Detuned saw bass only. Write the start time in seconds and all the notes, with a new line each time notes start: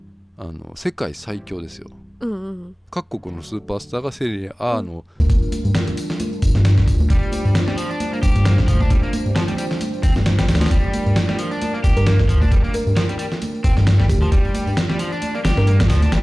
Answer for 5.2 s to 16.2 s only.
5.29 G1
5.65 G2
6.42 G1
6.55 G2
6.77 G1
6.87 D2
7.10 G1
7.45 G2
8.23 G1
8.35 G2
8.58 G1
8.68 D2
8.90 G1
9.26 G2
10.03 G1
10.16 G2
10.38 G1
10.48 D2
10.71 G1
11.06 G2
11.84 G1
11.96 G2
12.19 G1
12.29 D2
12.51 G1
12.87 G2
13.64 G1
13.77 G2
13.99 G1
14.09 D2
14.32 G1
14.67 G2
15.44 G1
15.57 G2
15.80 G1
15.90 D2
16.12 G1